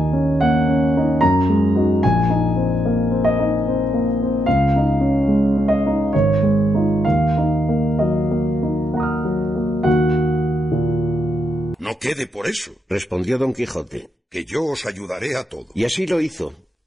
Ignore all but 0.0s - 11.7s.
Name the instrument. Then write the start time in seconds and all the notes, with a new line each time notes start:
grand piano
Already playing: D#2 D#4 G#5
0.13 C#4
0.41 A#3 F#5
0.69 C#4
0.97 D#4
1.21 F#2 A#5
1.50 G#3
1.75 D#4 F#4
2.03 A#1 G#5
2.30 D#4
2.56 C4
2.86 A#3
3.11 C4
3.24 D#5
3.39 D#4
3.68 C4
3.94 A#3
4.23 C4
4.46 C#2 F5
4.76 D#4
5.01 C#4
5.28 G#3
5.57 C#4
5.68 D#5
5.87 D#4
6.13 G#1 C#5
6.43 G#3
6.74 D#4 F4
7.05 D#2 F5
7.37 D#4
7.69 A#3
7.99 F#3 D#5
8.31 A#3
8.62 D#4
8.94 A#3 F#5 A#5
9.00 D#6 F6
9.25 F#3
9.55 A#3
9.83 D#2 F#4 F#5
10.71 A#2